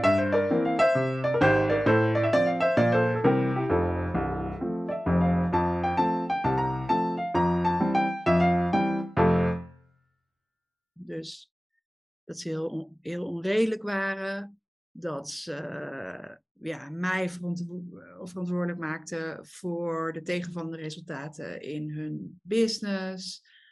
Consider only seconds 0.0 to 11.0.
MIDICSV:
0, 0, Header, 1, 2, 480
1, 0, Start_track
1, 0, Key_signature, -1, "major"
1, 0, Tempo, 456969
1, 40, Time_signature, 4, 2, 24, 8
1, 11509, End_track
2, 0, Start_track
2, 0, Title_t, "Upright piano"
2, 0, Program_c, 0, 0
2, 34, Note_on_c, 0, 43, 80
2, 37, Note_on_c, 0, 76, 115
2, 184, Note_off_c, 0, 76, 0
2, 189, Note_on_c, 0, 72, 73
2, 332, Note_off_c, 0, 72, 0
2, 340, Note_on_c, 0, 74, 92
2, 356, Note_on_c, 0, 70, 72
2, 443, Note_off_c, 0, 43, 0
2, 531, Note_on_c, 0, 52, 66
2, 536, Note_on_c, 0, 60, 58
2, 539, Note_on_c, 0, 58, 66
2, 619, Note_off_c, 0, 74, 0
2, 654, Note_off_c, 0, 70, 0
2, 683, Note_on_c, 0, 77, 73
2, 791, Note_off_c, 0, 52, 0
2, 795, Note_off_c, 0, 60, 0
2, 797, Note_off_c, 0, 58, 0
2, 818, Note_off_c, 0, 77, 0
2, 830, Note_on_c, 0, 76, 110
2, 850, Note_on_c, 0, 72, 76
2, 998, Note_on_c, 0, 48, 71
2, 1227, Note_off_c, 0, 76, 0
2, 1276, Note_off_c, 0, 72, 0
2, 1301, Note_on_c, 0, 74, 91
2, 1388, Note_off_c, 0, 74, 0
2, 1404, Note_off_c, 0, 48, 0
2, 1408, Note_on_c, 0, 70, 75
2, 1477, Note_on_c, 0, 44, 92
2, 1481, Note_on_c, 0, 32, 95
2, 1486, Note_on_c, 0, 72, 107
2, 1488, Note_off_c, 0, 70, 0
2, 1499, Note_on_c, 0, 67, 80
2, 1728, Note_off_c, 0, 72, 0
2, 1758, Note_off_c, 0, 67, 0
2, 1781, Note_on_c, 0, 74, 94
2, 1788, Note_on_c, 0, 70, 66
2, 1859, Note_off_c, 0, 44, 0
2, 1861, Note_off_c, 0, 32, 0
2, 1934, Note_off_c, 0, 74, 0
2, 1952, Note_off_c, 0, 70, 0
2, 1953, Note_on_c, 0, 45, 93
2, 1958, Note_on_c, 0, 72, 96
2, 1974, Note_on_c, 0, 69, 71
2, 2203, Note_off_c, 0, 72, 0
2, 2235, Note_off_c, 0, 69, 0
2, 2259, Note_on_c, 0, 74, 89
2, 2346, Note_off_c, 0, 74, 0
2, 2347, Note_on_c, 0, 76, 75
2, 2360, Note_off_c, 0, 45, 0
2, 2437, Note_off_c, 0, 76, 0
2, 2448, Note_on_c, 0, 53, 49
2, 2448, Note_on_c, 0, 60, 66
2, 2449, Note_on_c, 0, 74, 122
2, 2454, Note_on_c, 0, 65, 64
2, 2584, Note_on_c, 0, 77, 73
2, 2586, Note_off_c, 0, 74, 0
2, 2707, Note_off_c, 0, 53, 0
2, 2707, Note_off_c, 0, 60, 0
2, 2712, Note_off_c, 0, 65, 0
2, 2726, Note_off_c, 0, 77, 0
2, 2736, Note_on_c, 0, 76, 98
2, 2751, Note_on_c, 0, 72, 74
2, 2890, Note_off_c, 0, 76, 0
2, 2908, Note_on_c, 0, 46, 80
2, 2910, Note_on_c, 0, 74, 105
2, 2911, Note_on_c, 0, 53, 49
2, 2913, Note_off_c, 0, 72, 0
2, 2913, Note_on_c, 0, 58, 52
2, 2919, Note_on_c, 0, 65, 53
2, 3056, Note_off_c, 0, 74, 0
2, 3070, Note_on_c, 0, 72, 89
2, 3088, Note_on_c, 0, 69, 68
2, 3175, Note_off_c, 0, 53, 0
2, 3176, Note_off_c, 0, 58, 0
2, 3180, Note_off_c, 0, 65, 0
2, 3268, Note_off_c, 0, 72, 0
2, 3290, Note_off_c, 0, 69, 0
2, 3305, Note_on_c, 0, 69, 57
2, 3317, Note_off_c, 0, 46, 0
2, 3395, Note_off_c, 0, 69, 0
2, 3401, Note_on_c, 0, 52, 54
2, 3406, Note_on_c, 0, 48, 83
2, 3406, Note_on_c, 0, 70, 81
2, 3410, Note_on_c, 0, 55, 46
2, 3420, Note_on_c, 0, 60, 42
2, 3424, Note_on_c, 0, 67, 65
2, 3661, Note_off_c, 0, 52, 0
2, 3668, Note_off_c, 0, 55, 0
2, 3671, Note_off_c, 0, 70, 0
2, 3675, Note_off_c, 0, 60, 0
2, 3705, Note_off_c, 0, 67, 0
2, 3739, Note_on_c, 0, 67, 63
2, 3753, Note_on_c, 0, 64, 47
2, 3807, Note_off_c, 0, 48, 0
2, 3863, Note_off_c, 0, 67, 0
2, 3882, Note_off_c, 0, 64, 0
2, 3882, Note_on_c, 0, 41, 72
2, 3887, Note_on_c, 0, 29, 68
2, 3890, Note_on_c, 0, 69, 69
2, 3900, Note_on_c, 0, 65, 50
2, 4261, Note_off_c, 0, 41, 0
2, 4263, Note_off_c, 0, 29, 0
2, 4350, Note_on_c, 0, 24, 63
2, 4355, Note_on_c, 0, 36, 69
2, 4733, Note_off_c, 0, 24, 0
2, 4736, Note_off_c, 0, 36, 0
2, 4843, Note_on_c, 0, 60, 39
2, 4848, Note_on_c, 0, 53, 42
2, 4848, Note_on_c, 0, 57, 40
2, 5103, Note_off_c, 0, 60, 0
2, 5107, Note_off_c, 0, 53, 0
2, 5107, Note_off_c, 0, 57, 0
2, 5132, Note_on_c, 0, 74, 59
2, 5154, Note_off_c, 0, 74, 0
2, 5159, Note_on_c, 0, 76, 52
2, 5313, Note_on_c, 0, 29, 67
2, 5318, Note_on_c, 0, 41, 69
2, 5352, Note_off_c, 0, 69, 0
2, 5414, Note_off_c, 0, 76, 0
2, 5470, Note_on_c, 0, 77, 58
2, 5573, Note_off_c, 0, 65, 0
2, 5695, Note_off_c, 0, 29, 0
2, 5698, Note_off_c, 0, 41, 0
2, 5747, Note_off_c, 0, 77, 0
2, 5803, Note_on_c, 0, 53, 68
2, 5804, Note_on_c, 0, 41, 75
2, 5813, Note_on_c, 0, 81, 75
2, 6074, Note_off_c, 0, 81, 0
2, 6129, Note_on_c, 0, 79, 71
2, 6205, Note_off_c, 0, 53, 0
2, 6206, Note_off_c, 0, 41, 0
2, 6256, Note_off_c, 0, 79, 0
2, 6275, Note_on_c, 0, 53, 46
2, 6275, Note_on_c, 0, 81, 89
2, 6279, Note_on_c, 0, 57, 41
2, 6283, Note_on_c, 0, 60, 58
2, 6538, Note_off_c, 0, 53, 0
2, 6540, Note_off_c, 0, 57, 0
2, 6543, Note_off_c, 0, 60, 0
2, 6544, Note_off_c, 0, 81, 0
2, 6614, Note_on_c, 0, 79, 76
2, 6740, Note_off_c, 0, 79, 0
2, 6766, Note_on_c, 0, 36, 65
2, 6767, Note_on_c, 0, 81, 74
2, 6772, Note_on_c, 0, 48, 62
2, 6904, Note_off_c, 0, 81, 0
2, 6908, Note_on_c, 0, 82, 78
2, 7167, Note_off_c, 0, 36, 0
2, 7171, Note_off_c, 0, 48, 0
2, 7187, Note_off_c, 0, 82, 0
2, 7237, Note_on_c, 0, 53, 42
2, 7239, Note_on_c, 0, 81, 91
2, 7242, Note_on_c, 0, 57, 44
2, 7244, Note_on_c, 0, 60, 41
2, 7483, Note_off_c, 0, 81, 0
2, 7499, Note_off_c, 0, 53, 0
2, 7503, Note_off_c, 0, 57, 0
2, 7504, Note_off_c, 0, 60, 0
2, 7534, Note_on_c, 0, 77, 68
2, 7690, Note_off_c, 0, 77, 0
2, 7713, Note_on_c, 0, 41, 70
2, 7714, Note_on_c, 0, 53, 68
2, 7720, Note_on_c, 0, 82, 90
2, 7989, Note_off_c, 0, 82, 0
2, 8032, Note_on_c, 0, 81, 87
2, 8121, Note_off_c, 0, 41, 0
2, 8121, Note_off_c, 0, 53, 0
2, 8195, Note_on_c, 0, 55, 56
2, 8196, Note_on_c, 0, 52, 50
2, 8199, Note_on_c, 0, 60, 62
2, 8292, Note_off_c, 0, 81, 0
2, 8348, Note_on_c, 0, 79, 89
2, 8459, Note_off_c, 0, 55, 0
2, 8460, Note_off_c, 0, 52, 0
2, 8462, Note_off_c, 0, 60, 0
2, 8629, Note_off_c, 0, 79, 0
2, 8677, Note_on_c, 0, 53, 69
2, 8678, Note_on_c, 0, 76, 100
2, 8680, Note_on_c, 0, 41, 75
2, 8822, Note_off_c, 0, 76, 0
2, 8824, Note_on_c, 0, 77, 90
2, 9085, Note_off_c, 0, 53, 0
2, 9086, Note_off_c, 0, 41, 0
2, 9107, Note_off_c, 0, 77, 0
2, 9170, Note_on_c, 0, 55, 60
2, 9171, Note_on_c, 0, 79, 89
2, 9172, Note_on_c, 0, 52, 59
2, 9182, Note_on_c, 0, 60, 47
2, 9413, Note_off_c, 0, 79, 0
2, 9431, Note_off_c, 0, 55, 0
2, 9432, Note_off_c, 0, 52, 0
2, 9439, Note_off_c, 0, 60, 0
2, 9628, Note_on_c, 0, 41, 87
2, 9631, Note_on_c, 0, 48, 64
2, 9634, Note_on_c, 0, 57, 72
2, 9634, Note_on_c, 0, 60, 71
2, 9639, Note_on_c, 0, 65, 75
2, 9641, Note_on_c, 0, 69, 68
2, 9647, Note_on_c, 0, 81, 56
2, 9939, Note_off_c, 0, 41, 0
2, 9940, Note_off_c, 0, 48, 0
2, 9942, Note_off_c, 0, 57, 0
2, 9942, Note_off_c, 0, 60, 0
2, 9945, Note_off_c, 0, 65, 0
2, 9945, Note_off_c, 0, 69, 0
2, 9949, Note_off_c, 0, 81, 0
2, 11509, End_track
0, 0, End_of_file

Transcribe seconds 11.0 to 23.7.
Dus dat ze heel, heel onredelijk waren. dat ze ja, mij verantwoordelijk maakten voor de tegenvallende resultaten in hun business.